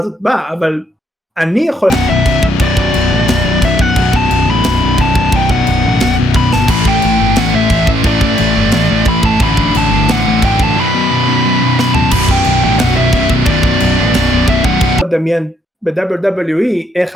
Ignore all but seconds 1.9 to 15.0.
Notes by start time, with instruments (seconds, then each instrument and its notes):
Already playing: distorted electric guitar B1 F#2 B2
1.92 picked electric bass B0, distorted electric guitar B1 F#2 B2, lead electric guitar F#5, snare, china
2.09 picked electric bass B0, distorted electric guitar B1 F#2 B2, lead electric guitar E5
2.26 picked electric bass B0, distorted electric guitar B1 F#2 B2, kick, china
2.43 picked electric bass B0, distorted electric guitar B1 F#2 B2, kick
2.59 picked electric bass B0, distorted electric guitar B1 F#2 B2, lead electric guitar D5, kick, china
2.76 distorted electric guitar B1 F#2 B2, kick
2.93 picked electric bass B0, distorted electric guitar B1 F#2 B2, china
3.11 picked electric bass A1, distorted electric guitar B1 F#2 B2
3.28 picked electric bass B0, distorted electric guitar B1 F#2 B2, snare, china
3.45 picked electric bass B0, distorted electric guitar B1 F#2 B2
3.62 picked electric bass B0, distorted electric guitar B1 F#2 B2, lead electric guitar E5, kick, china
3.78 picked electric bass B0, distorted electric guitar B1 F#2 B2, lead electric guitar F#5, kick
3.96 picked electric bass B0, distorted electric guitar B1 F#2 B2, kick, china
4.12 distorted electric guitar B1 F#2 B2, kick
4.16 lead electric guitar A5
4.29 picked electric bass B0, distorted electric guitar B1 F#2 B2, china
4.46 picked electric bass A1, distorted electric guitar B1 F#2 B2
4.51 lead electric guitar B5
4.64 picked electric bass B0, distorted electric guitar B1 F#2 B2, snare, china
4.80 picked electric bass B0, distorted electric guitar B1 F#2 B2
4.97 picked electric bass B0, distorted electric guitar B1 F#2 B2, kick, china
5.01 lead electric guitar A5
5.15 picked electric bass B0, distorted electric guitar B1 F#2 B2, kick
5.32 picked electric bass B0, distorted electric guitar B1 F#2 B2, lead electric guitar G5, kick, china
5.49 distorted electric guitar B1 F#2 B2, lead electric guitar F#5, kick
5.67 picked electric bass B0, distorted electric guitar B1 F#2 B2, china
5.85 picked electric bass A1, distorted electric guitar B1 F#2 B2
6.00 picked electric bass B0, distorted electric guitar B1 F#2 B2, snare, china
6.19 picked electric bass B0, distorted electric guitar B1 F#2 B2
6.34 picked electric bass B0, distorted electric guitar B1 F#2 B2, lead electric guitar B5, kick, china
6.52 picked electric bass G1, distorted electric guitar B1 F#2 B2, lead electric guitar A5, snare
6.68 picked electric bass A1, distorted electric guitar A2 E3 A3, lead electric guitar B5, kick, china, splash, crash
6.85 distorted electric guitar A2 E3 A3, lead electric guitar G5, kick
7.02 picked electric bass A1, distorted electric guitar A2 E3 A3, china
7.20 picked electric bass G1, distorted electric guitar A2 E3 A3
7.36 picked electric bass A1, distorted electric guitar A2 E3 A3, lead electric guitar F#5, snare, china
7.54 picked electric bass A1, distorted electric guitar A2 E3 A3, lead electric guitar E5
7.70 picked electric bass A1, distorted electric guitar A2 E3 A3, kick, china
7.87 picked electric bass A1, distorted electric guitar A2 E3 A3, kick
8.03 picked electric bass A1, distorted electric guitar A2 E3 A3, lead electric guitar D5, kick, china
8.21 distorted electric guitar A2 E3 A3, kick
8.38 picked electric bass A1, distorted electric guitar A2 E3 A3, china
8.55 picked electric bass G1, distorted electric guitar A2 E3 A3
8.71 picked electric bass A1, distorted electric guitar A2 E3 A3, snare, china
8.90 picked electric bass A1, distorted electric guitar A2 E3 A3
9.05 picked electric bass A1, distorted electric guitar A2 E3 A3, lead electric guitar B5, kick, china
9.23 picked electric bass A1, distorted electric guitar A2 E3 A3, lead electric guitar A5, kick
9.38 picked electric bass A1, distorted electric guitar D2 A2 D3, kick, china
9.43 lead electric guitar B5
9.56 distorted electric guitar D2 A2 D3, kick
9.72 picked electric bass A1, distorted electric guitar D2 A2 D3, china
9.77 lead electric guitar A5
9.89 picked electric bass G1, distorted electric guitar D2 A2 D3
10.07 picked electric bass A1, distorted electric guitar D2 A2 D3, snare, china
10.11 lead electric guitar F#5
10.26 picked electric bass A1, distorted electric guitar D2 A2 D3
10.42 picked electric bass A1, distorted electric guitar D2 A2 D3, lead electric guitar G5, kick, china
10.59 picked electric bass A1, distorted electric guitar D2 A2 D3, lead electric guitar A5, kick
10.77 distorted electric guitar B1 F#2 B2, lead electric guitar B5
10.94 distorted electric guitar B1 F#2 B2
11.11 distorted electric guitar B1 F#2 B2
11.28 distorted electric guitar B1 F#2 B2
11.45 distorted electric guitar B1 F#2 B2
11.62 distorted electric guitar B1 F#2 B2
11.79 distorted electric guitar B1 F#2 B2, lead electric guitar B5, snare
11.95 distorted electric guitar B1 F#2 B2, lead electric guitar A5, floor tom
12.11 picked electric bass B0, distorted electric guitar B1 F#2 B2, lead electric guitar B5, kick, crash, china
12.28 distorted electric guitar B1 F#2 B2, lead electric guitar G5, kick
12.45 picked electric bass B0, distorted electric guitar B1 F#2 B2, china
12.64 picked electric bass A1, distorted electric guitar B1 F#2 B2, lead electric guitar G5
12.79 picked electric bass B0, distorted electric guitar B1 F#2 B2, lead electric guitar F#5, snare, china
12.96 picked electric bass B0, distorted electric guitar B1 F#2 B2, lead electric guitar E5
13.13 picked electric bass B0, distorted electric guitar B1 F#2 B2, kick, china
13.30 picked electric bass B0, distorted electric guitar B1 F#2 B2, kick
13.46 picked electric bass B0, distorted electric guitar B1 F#2 B2, lead electric guitar D5, kick, china
13.63 distorted electric guitar B1 F#2 B2, kick
13.80 picked electric bass B0, distorted electric guitar B1 F#2 B2, china
13.98 picked electric bass A1, distorted electric guitar B1 F#2 B2
14.14 picked electric bass B0, distorted electric guitar B1 F#2 B2, snare, china
14.31 picked electric bass B0, distorted electric guitar B1 F#2 B2
14.48 picked electric bass B0, distorted electric guitar B1 F#2 B2, lead electric guitar E5, kick, china
14.64 picked electric bass B0, distorted electric guitar B1 F#2 B2, lead electric guitar F#5, kick
14.81 picked electric bass B0, distorted electric guitar B1 F#2 B2, kick, china
14.98 kick